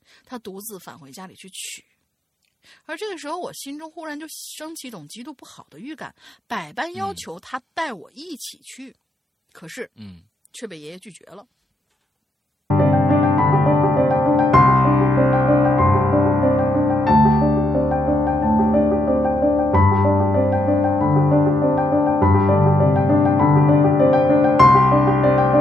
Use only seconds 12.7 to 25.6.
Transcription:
Already playing: G2 D3 D4 G4 D5 B5
12.79 C3 D5
12.93 G5
13.09 D4 D5
13.23 G5
13.37 D3 B5
13.53 G4
13.66 D4 D5
13.83 G4
13.96 C4 D5
14.11 G5
14.26 D4 D5
14.39 G5
14.53 C2 C6
14.67 G4
14.85 D4 D5
15.01 G4
15.17 C4 D5
15.33 G5
15.48 D4 D5
15.65 G5
15.78 G2 C6
15.94 G4
16.12 D4 D5
16.26 G4
16.43 C4 D5
16.59 G5
16.74 D4 D5
16.90 G5
17.07 D2 A5
17.25 G4
17.41 D4 D5
17.57 G4
17.74 C4 D5
17.91 G5
18.07 D4 D5
18.27 G5
18.42 A2 A5
18.59 G4
18.74 D4 D5
18.91 G4
19.07 C4 D5
19.25 G5
19.42 D4 D5
19.59 G5
19.73 G2 B5
19.91 G4
20.04 D4 D5
20.20 G4
20.34 C4 D5
20.52 G5
20.67 D4 D5
20.84 G5
21.01 D3 B5
21.16 G4
21.31 D4 D5
21.46 G4
21.62 C4 D5
21.78 G5
21.92 D4 D5
22.06 G5
22.21 G2 B5
22.34 G4
22.48 D3 D5
22.66 G4
22.80 C3 D5
22.96 G5
23.09 D4 D5
23.25 G5
23.39 D3 B5
23.56 G4
23.68 D4 D5
23.84 G4
24.00 C4 D5
24.13 G5
24.29 D4 D5
24.44 G5
24.59 C2 C6
24.75 G4
24.92 D4 D5
25.07 G4
25.23 C4 D5
25.38 G5
25.53 D4 D5

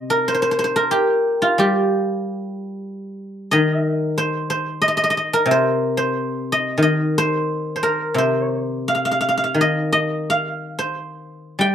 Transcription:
Already playing: C3 C5 D#5
0.10 A#4
0.28 C5
0.34 C5
0.42 C5
0.51 C5
0.59 C5
0.64 C5
0.76 A#4
0.91 G4
1.42 F4
1.58 G3 G4
3.51 D#3 D#5
4.18 C5
4.50 C5
4.82 D#5
4.88 D#5
4.97 D#5
5.04 D#5
5.10 D#5
5.17 D#5
5.33 A#4
5.46 C3
5.51 C5
5.97 C5
6.52 D#5
6.78 D#3
6.83 D#5
7.18 C5
7.76 C5
7.83 A#4
8.14 C3 C5
8.88 F5
8.95 F5
9.05 F5
9.11 F5
9.21 F5
9.29 F5
9.38 F5
9.44 F5
9.54 D#3
9.61 D#5
9.93 D#5
10.30 F5
10.79 C5
11.59 G3 G5

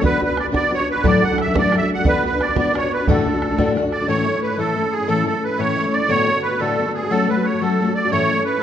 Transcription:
0.01 B3 D4 F#4 B4, bodhran
0.12 bodhran
0.19 B3 D4 F#4 B4, bodhran
0.25 B4
0.29 D4 F#4
0.37 D5, bodhran
0.45 D4 F#4 B4, bodhran
0.52 B3 D4 F#4 B4 D5, bodhran
0.70 B3 D4 F#4 B4
0.74 B4 C#5
0.80 D4 F#4
0.90 B4
0.95 D4 F#4 B4
1.03 D2 A2 F#3 A3 D4 A4 D5, bodhran
1.13 bodhran
1.22 F#3 A3 D4 A4 F#5, bodhran
1.30 F#3 A3 D4 A4
1.38 E5, bodhran
1.45 F#3 A3 D4 A4, bodhran
1.53 D2 A2 F#3 A3 D4 A4, bodhran
1.59 D5
1.72 F#3 A3 D4 A4, bodhran
1.77 A3 A4 E5
1.81 F#3 D4
1.94 A3 A4 F#5
1.98 F#3 D4
2.04 B3 D4 F#4 B4, bodhran
2.15 bodhran
2.23 B3 D4 F#4 B4, bodhran
2.32 D4 F#4 B4
2.41 D5, bodhran
2.47 D4 F#4 B4, bodhran
2.56 B3 D4 F#4 B4 D5, bodhran
2.72 B3 D4 F#4 B4, bodhran
2.77 C#5
2.81 D4 F#4 B4
2.93 B4
2.98 D4 F#4 B4
3.08 D2 A2 D3 A3 D4 F#4 A4, bodhran
3.16 bodhran
3.26 D3 A3 D4 F#4, bodhran
3.33 D3 A3 D4 F#4
3.42 bodhran
3.49 D3 A3 D4 F#4, bodhran
3.57 D2 A2 D3 A3 D4 F#4, bodhran
3.75 D3 A3 D4 F#4, bodhran
3.82 D3 A3 D4 F#4
3.92 D5, bodhran
4.00 D3 A3 D4 F#4
4.08 A2 E3 A3 C#4 E4 C#5
4.26 E3 A3 C#4 E4
4.34 A3 C#4 E4
4.42 B4
4.50 A3 C#4 E4
4.58 A2 E3 A3 C#4 E4 A4
4.75 E3 A3 C#4 E4
4.83 A3 C#4 E4
4.92 G#4
4.99 A3 C#4 E4
5.07 A2 E3 A3 C#4 E4 A4
5.25 E3 A3 C#4 E4 A4
5.33 A3 E4
5.44 B4
5.49 A3 C#4 E4
5.58 A2 E3 A3 C#4 E4 C#5
5.75 E3 A3 C#4 E4
5.84 A3 C#4 E4
5.93 D5
6.00 A3 C#4 E4
6.08 D2 A2 D3 A3 B3 F#4 C#5
6.26 D3 A3 B3 F#4
6.34 D3 A3 B3 F#4
6.42 B4
6.51 D3 A3 B3 F#4
6.60 D2 A2 D3 A3 B3 F#4 A4
6.78 D3 A3 B3 F#4
6.86 D3 A3 B3 F#4
6.94 G#4
7.03 D3 A3 B3 F#4
7.10 F#3 A3 C#4 F#4 A4
7.28 F#3 A3 C#4 F#4 B4
7.37 A3 C#4 F#4
7.44 C#5
7.52 A3 C#4 F#4
7.61 F#3 A3 C#4 F#4 A4
7.80 F#3 A3 C#4 F#4
7.88 A3 C#4 F#4
7.95 D5
8.05 A3 C#4 F#4
8.11 A2 E3 A3 C#4 E4 C#5
8.31 E3 A3 C#4 E4
8.38 A3 C#4 E4
8.45 B4
8.54 A3 C#4 E4

